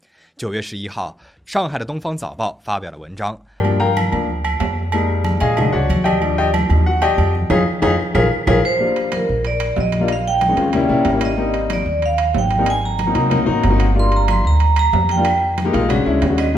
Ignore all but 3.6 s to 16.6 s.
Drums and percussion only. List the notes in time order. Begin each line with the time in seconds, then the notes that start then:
3.65 high conga, low agogo
3.81 high conga
3.97 high conga, low agogo, claves
4.12 high conga, low agogo
4.29 high conga
4.45 high conga, low agogo, claves
4.60 high conga, low timbale, low agogo
4.92 high conga, low agogo, claves
5.09 high conga
5.24 high conga, low agogo
5.40 high conga, low agogo
5.57 high conga, low conga, low agogo, claves
5.75 high conga
5.90 high conga, low agogo
6.06 high conga, low agogo, claves
6.22 high conga, low agogo
6.38 high conga
6.54 high conga, low agogo, claves
6.70 high conga, low agogo
6.87 high conga
7.02 high conga, low agogo, claves
7.18 low agogo
7.35 high conga
7.50 high conga, high timbale, claves
7.82 high conga, high timbale, claves
8.15 high conga, high timbale, claves
8.47 high conga, high timbale, claves
8.81 high conga
8.96 high conga, high timbale
9.12 high conga, high timbale, low timbale
9.29 high conga
9.45 high conga, high timbale
9.60 high conga, high timbale
9.76 high conga, low timbale
9.92 high conga, high timbale
10.08 high timbale
10.26 high conga
10.41 high conga, high timbale, low timbale
10.57 high conga, high timbale
10.73 high conga, low conga, high timbale
10.90 high conga, low conga
11.05 high conga, high timbale, low timbale
11.21 high conga, high timbale
11.38 high conga
11.54 high conga, high timbale
11.70 high conga, high timbale, low timbale
11.87 high conga
12.02 high conga, high timbale
12.18 high conga, high timbale
12.34 high conga, low timbale
12.50 high conga, high timbale
12.66 high timbale
12.83 high conga
12.99 high conga, high timbale, low timbale
13.15 high timbale
13.31 high conga, low conga, high timbale
13.48 high conga
13.64 high conga, high timbale, low timbale
13.80 high conga, high timbale
13.97 high conga
14.12 high conga, high timbale
14.28 high conga, high timbale, low timbale, claves
14.45 high conga
14.60 high conga, high timbale
14.76 high conga, high timbale, claves
14.93 high conga, low timbale
15.09 high conga, high timbale
15.25 high conga, high timbale, claves
15.41 high conga
15.58 high conga, high timbale, low timbale
15.74 high timbale
15.90 high conga, low conga, high timbale, claves
16.06 high conga
16.22 high timbale, low timbale
16.38 high conga, high timbale, claves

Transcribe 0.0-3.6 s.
九月十一号，上海的《东方早报》发表了文章。